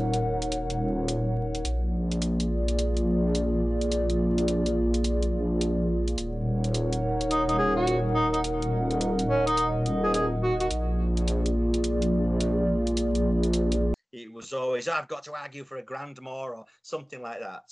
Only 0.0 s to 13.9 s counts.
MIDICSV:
0, 0, Header, 1, 5, 480
1, 0, Start_track
1, 0, Tempo, 566038
1, 1398, Time_signature, 4, 2, 24, 8
1, 11822, End_track
2, 0, Start_track
2, 0, Title_t, "Analog synth pad"
2, 0, Program_c, 0, 89
2, 0, Note_on_c, 0, 63, 72
2, 0, Note_on_c, 0, 70, 66
2, 0, Note_on_c, 0, 73, 64
2, 0, Note_on_c, 0, 78, 81
2, 1364, Note_off_c, 0, 63, 0
2, 1364, Note_off_c, 0, 73, 0
2, 1365, Note_off_c, 0, 70, 0
2, 1366, Note_off_c, 0, 78, 0
2, 1395, Note_on_c, 0, 68, 63
2, 1396, Note_on_c, 0, 65, 66
2, 1396, Note_on_c, 0, 74, 78
2, 1398, Note_on_c, 0, 58, 67
2, 5203, Note_off_c, 0, 65, 0
2, 5203, Note_off_c, 0, 68, 0
2, 5203, Note_off_c, 0, 74, 0
2, 5204, Note_off_c, 0, 58, 0
2, 5240, Note_on_c, 0, 78, 79
2, 5241, Note_on_c, 0, 73, 62
2, 5242, Note_on_c, 0, 63, 72
2, 5242, Note_on_c, 0, 70, 65
2, 7141, Note_off_c, 0, 73, 0
2, 7161, Note_on_c, 0, 75, 64
2, 9045, Note_off_c, 0, 78, 0
2, 9046, Note_off_c, 0, 63, 0
2, 9046, Note_off_c, 0, 70, 0
2, 9060, Note_off_c, 0, 75, 0
2, 9076, Note_on_c, 0, 68, 64
2, 9077, Note_on_c, 0, 58, 72
2, 9077, Note_on_c, 0, 74, 76
2, 9078, Note_on_c, 0, 65, 66
2, 11822, Note_off_c, 0, 58, 0
2, 11822, Note_off_c, 0, 65, 0
2, 11822, Note_off_c, 0, 68, 0
2, 11822, Note_off_c, 0, 74, 0
2, 11822, End_track
3, 0, Start_track
3, 0, Title_t, "Tenor saxophone"
3, 0, Program_c, 1, 66
3, 6196, Note_on_c, 1, 63, 77
3, 6296, Note_off_c, 1, 63, 0
3, 6349, Note_on_c, 1, 63, 69
3, 6406, Note_off_c, 1, 63, 0
3, 6430, Note_on_c, 1, 68, 83
3, 6557, Note_off_c, 1, 68, 0
3, 6582, Note_on_c, 1, 66, 78
3, 6750, Note_off_c, 1, 66, 0
3, 6907, Note_on_c, 1, 63, 83
3, 7011, Note_off_c, 1, 63, 0
3, 7061, Note_on_c, 1, 63, 69
3, 7122, Note_off_c, 1, 63, 0
3, 7874, Note_on_c, 1, 61, 86
3, 7999, Note_off_c, 1, 61, 0
3, 8023, Note_on_c, 1, 63, 83
3, 8191, Note_off_c, 1, 63, 0
3, 8508, Note_on_c, 1, 68, 78
3, 8566, Note_off_c, 1, 68, 0
3, 8599, Note_on_c, 1, 68, 70
3, 8697, Note_off_c, 1, 68, 0
3, 8838, Note_on_c, 1, 66, 84
3, 8937, Note_off_c, 1, 66, 0
3, 8990, Note_on_c, 1, 66, 73
3, 9047, Note_off_c, 1, 66, 0
3, 11822, End_track
4, 0, Start_track
4, 0, Title_t, "Wobble bass"
4, 0, Program_c, 2, 39
4, 0, Note_on_c, 2, 27, 82
4, 1382, Note_off_c, 2, 27, 0
4, 1397, Note_on_c, 2, 34, 81
4, 5220, Note_off_c, 2, 34, 0
4, 5236, Note_on_c, 2, 27, 79
4, 9060, Note_off_c, 2, 27, 0
4, 9079, Note_on_c, 2, 34, 82
4, 11822, Note_off_c, 2, 34, 0
4, 11822, End_track
5, 0, Start_track
5, 0, Title_t, "Drums"
5, 114, Note_on_c, 9, 42, 48
5, 199, Note_off_c, 9, 42, 0
5, 355, Note_on_c, 9, 42, 51
5, 438, Note_off_c, 9, 42, 0
5, 438, Note_on_c, 9, 42, 74
5, 523, Note_off_c, 9, 42, 0
5, 593, Note_on_c, 9, 42, 35
5, 678, Note_off_c, 9, 42, 0
5, 918, Note_on_c, 9, 42, 78
5, 1003, Note_off_c, 9, 42, 0
5, 1312, Note_on_c, 9, 42, 33
5, 1397, Note_off_c, 9, 42, 0
5, 1400, Note_on_c, 9, 42, 68
5, 1485, Note_off_c, 9, 42, 0
5, 1795, Note_on_c, 9, 42, 34
5, 1879, Note_off_c, 9, 42, 0
5, 1881, Note_on_c, 9, 42, 75
5, 1966, Note_off_c, 9, 42, 0
5, 2035, Note_on_c, 9, 42, 49
5, 2119, Note_off_c, 9, 42, 0
5, 2275, Note_on_c, 9, 42, 48
5, 2360, Note_off_c, 9, 42, 0
5, 2362, Note_on_c, 9, 42, 71
5, 2447, Note_off_c, 9, 42, 0
5, 2516, Note_on_c, 9, 42, 32
5, 2600, Note_off_c, 9, 42, 0
5, 2840, Note_on_c, 9, 42, 70
5, 2924, Note_off_c, 9, 42, 0
5, 3234, Note_on_c, 9, 42, 33
5, 3319, Note_off_c, 9, 42, 0
5, 3320, Note_on_c, 9, 42, 69
5, 3405, Note_off_c, 9, 42, 0
5, 3474, Note_on_c, 9, 42, 33
5, 3558, Note_off_c, 9, 42, 0
5, 3714, Note_on_c, 9, 42, 32
5, 3799, Note_off_c, 9, 42, 0
5, 3799, Note_on_c, 9, 42, 68
5, 3884, Note_off_c, 9, 42, 0
5, 3952, Note_on_c, 9, 42, 47
5, 4037, Note_off_c, 9, 42, 0
5, 4190, Note_on_c, 9, 42, 48
5, 4275, Note_off_c, 9, 42, 0
5, 4277, Note_on_c, 9, 42, 72
5, 4362, Note_off_c, 9, 42, 0
5, 4431, Note_on_c, 9, 42, 32
5, 4515, Note_off_c, 9, 42, 0
5, 4758, Note_on_c, 9, 42, 72
5, 4843, Note_off_c, 9, 42, 0
5, 5153, Note_on_c, 9, 42, 31
5, 5237, Note_off_c, 9, 42, 0
5, 5239, Note_on_c, 9, 42, 63
5, 5324, Note_off_c, 9, 42, 0
5, 5632, Note_on_c, 9, 42, 31
5, 5717, Note_off_c, 9, 42, 0
5, 5719, Note_on_c, 9, 42, 71
5, 5803, Note_off_c, 9, 42, 0
5, 5873, Note_on_c, 9, 42, 46
5, 5958, Note_off_c, 9, 42, 0
5, 6113, Note_on_c, 9, 42, 48
5, 6198, Note_off_c, 9, 42, 0
5, 6198, Note_on_c, 9, 42, 68
5, 6283, Note_off_c, 9, 42, 0
5, 6352, Note_on_c, 9, 42, 31
5, 6437, Note_off_c, 9, 42, 0
5, 6677, Note_on_c, 9, 42, 66
5, 6762, Note_off_c, 9, 42, 0
5, 7072, Note_on_c, 9, 42, 32
5, 7157, Note_off_c, 9, 42, 0
5, 7160, Note_on_c, 9, 42, 69
5, 7245, Note_off_c, 9, 42, 0
5, 7314, Note_on_c, 9, 42, 32
5, 7398, Note_off_c, 9, 42, 0
5, 7554, Note_on_c, 9, 42, 30
5, 7639, Note_off_c, 9, 42, 0
5, 7640, Note_on_c, 9, 42, 70
5, 7725, Note_off_c, 9, 42, 0
5, 7794, Note_on_c, 9, 42, 46
5, 7879, Note_off_c, 9, 42, 0
5, 8033, Note_on_c, 9, 42, 46
5, 8117, Note_off_c, 9, 42, 0
5, 8119, Note_on_c, 9, 42, 68
5, 8203, Note_off_c, 9, 42, 0
5, 8360, Note_on_c, 9, 42, 35
5, 8445, Note_off_c, 9, 42, 0
5, 8599, Note_on_c, 9, 42, 73
5, 8684, Note_off_c, 9, 42, 0
5, 8992, Note_on_c, 9, 42, 33
5, 9077, Note_off_c, 9, 42, 0
5, 9079, Note_on_c, 9, 42, 70
5, 9164, Note_off_c, 9, 42, 0
5, 9473, Note_on_c, 9, 42, 33
5, 9558, Note_off_c, 9, 42, 0
5, 9562, Note_on_c, 9, 42, 69
5, 9647, Note_off_c, 9, 42, 0
5, 9715, Note_on_c, 9, 42, 46
5, 9800, Note_off_c, 9, 42, 0
5, 9954, Note_on_c, 9, 42, 47
5, 10039, Note_off_c, 9, 42, 0
5, 10039, Note_on_c, 9, 42, 70
5, 10124, Note_off_c, 9, 42, 0
5, 10192, Note_on_c, 9, 42, 33
5, 10277, Note_off_c, 9, 42, 0
5, 10519, Note_on_c, 9, 42, 72
5, 10604, Note_off_c, 9, 42, 0
5, 10913, Note_on_c, 9, 42, 33
5, 10997, Note_off_c, 9, 42, 0
5, 10997, Note_on_c, 9, 42, 73
5, 11082, Note_off_c, 9, 42, 0
5, 11152, Note_on_c, 9, 42, 33
5, 11237, Note_off_c, 9, 42, 0
5, 11393, Note_on_c, 9, 42, 34
5, 11477, Note_off_c, 9, 42, 0
5, 11478, Note_on_c, 9, 42, 76
5, 11562, Note_off_c, 9, 42, 0
5, 11633, Note_on_c, 9, 42, 48
5, 11718, Note_off_c, 9, 42, 0
5, 11822, End_track
0, 0, End_of_file